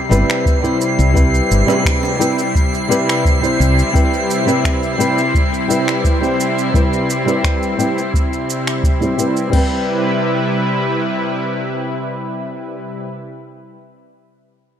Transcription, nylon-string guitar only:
0.09 G3 C4 E4 B4
0.62 G3 C4 E4 C5
1.14 G3 C4 E4 B4
1.66 G3 C4 E4 B4
2.19 G3 C4 E4 B4
2.88 G3 C4 E4 B4
3.41 G3 C4 E4 C5
3.93 G3 C4 E4 B4
4.46 G3 C4 E4 B4
4.98 G3 C4 E4 B4
5.68 G3 C4 E4 B4
6.21 G3 C4 E4 C5
6.73 G3 C4 E4 B4
7.26 G3 C4 E4 B4
7.77 G3 C4 E4 B4
9.00 G3 C4 E4 C5
9.17 G3 C4 E4 B4
9.50 G3 C4
9.54 E4 B4

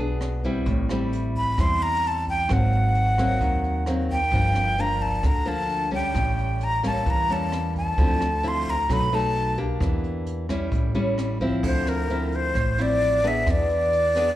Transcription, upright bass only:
Already playing: B1
0.66 A1
1.58 E2
2.49 G#1
3.41 D#2
4.31 G1
5.23 D2
6.15 A1
7.06 E2
7.98 D2
8.89 B1
9.80 E2
10.72 A1
11.63 D2
12.55 A1
13.47 E2

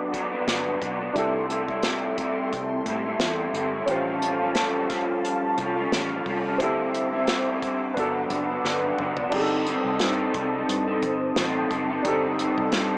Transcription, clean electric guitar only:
Already playing: D3 F#3 B3 D4
0.12 D3 F#3 B3 D4
0.31 F#3 B3 D4
0.47 G2 D3 F#3 B3 D4
0.80 D3 F#3 B3 D4
1.00 F#3 B3 D4
1.15 C3 G3 A3 E4
1.48 C3 G3 A3 E4
1.68 G3 A3 E4
1.82 C3 G3 A3 E4
2.17 C3 G3 A3 E4
2.86 C3 G3 A3 E4
3.05 G3 A3 E4
3.20 C3 G3 A3 E4
3.54 C3 G3 A3 E4
3.73 G3 A3 E4
3.88 A2 F3 G3 C#4 F4
4.21 F3 G3 C#4 F4
4.40 G3 C#4 F4
4.56 A2 F3 G3 C#4 F4
4.89 F3 G3 C#4 F4
5.57 F3 G3 C#4 F4
5.76 G3 C#4 F4
5.92 A2 F3 G3 C#4 F4
6.26 F3 G3 C#4 F4
6.44 G3 C#4 F4
6.59 D3 G3 C4 E4
7.12 G3 C4 E4
7.27 D3 G3 C4 E4
7.61 D3 G3 C4 E4
7.95 G2 D3 F#3 B3 D4
8.30 D3 F#3 B3 D4
8.48 F#3 B3 D4
8.63 G2 D3 F#3 B3 D4
8.98 D3 F#3 B3 D4
9.16 F#3 B3 D4
9.32 G3 C4 D#4 A4
9.66 G3 C4 D#4 A4
10.01 G3 C4 D#4 A4
10.35 G3 C4 D#4 A4
10.53 C4 D#4 A4
10.88 C4 D#4 A4
11.37 G3 C4 D#4 A4
11.70 G3 C4 D#4 A4
11.89 C4 D#4 A4
12.05 G3 C4 D#4 A4
12.38 G3 C4 D#4 A4
12.73 G3 C4 D#4 A4

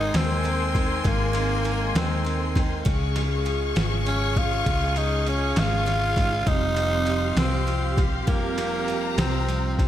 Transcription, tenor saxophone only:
Already playing: D#4
0.16 C4
1.07 A#3
1.97 C4
4.08 C#4
4.38 F4
4.98 D#4
5.28 C#4
5.59 F4
6.48 D#4
7.38 C4
8.28 A#3
9.19 C4

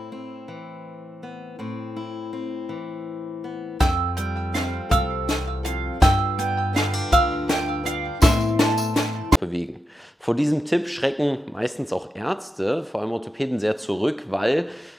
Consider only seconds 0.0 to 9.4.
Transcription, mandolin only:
3.80 E6
4.17 G5
4.54 F5
4.91 E6
5.65 F5
6.02 E6
6.39 G5
6.76 F5
7.12 E6
7.49 G5
7.86 F5
8.22 C6
8.59 A5
9.32 C6

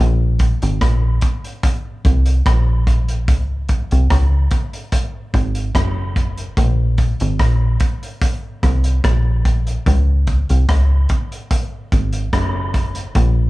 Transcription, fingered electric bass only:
0.00 A#1
0.63 G#1
0.82 A#1
2.06 C2
2.47 A#1
3.29 C#2
3.92 C2
4.11 C#2
5.34 G#1
5.76 F#1
6.58 A#1
7.21 G#1
7.40 A#1
8.64 C2
9.05 A#1
9.87 C#2
10.50 C2
10.69 C#2
11.93 G#1
12.34 F#1
13.16 A#1

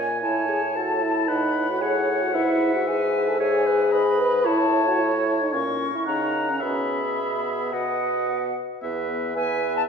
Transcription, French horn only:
0.22 E4
0.49 G#4
0.76 F#4
1.02 E4
1.28 D#4
1.70 F#4
1.82 G#4
2.23 F#4
2.35 E4
2.76 F#4
2.88 G#4
3.28 A4
3.41 G#4
4.20 B4
4.47 E4
4.88 F#4
5.00 E4
5.41 D#4
5.53 C#4
5.95 E4
6.07 D#4
6.50 C#4
6.63 C#4
7.18 B3
8.82 B3
9.37 B3

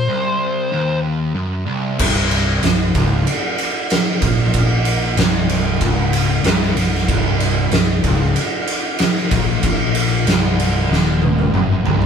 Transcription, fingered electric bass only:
2.00 C1
2.63 C1
2.95 C#1
4.22 A#1
5.16 C1
5.81 C#1
6.43 C1
6.75 C1
7.08 C1
7.71 C1
8.04 C#1
9.31 A#1
10.26 C1
10.90 D#1
11.53 F#1
11.85 C1

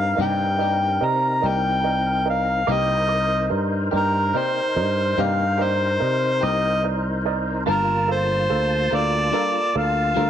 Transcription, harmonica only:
Already playing: F5
0.22 G5
1.05 A#5
1.47 G5
2.30 F5
2.72 D#5
3.97 A#4
4.37 C5
5.21 F5
5.63 C5
6.44 D#5
7.71 A#4
8.12 C5
8.95 D5
9.78 F5

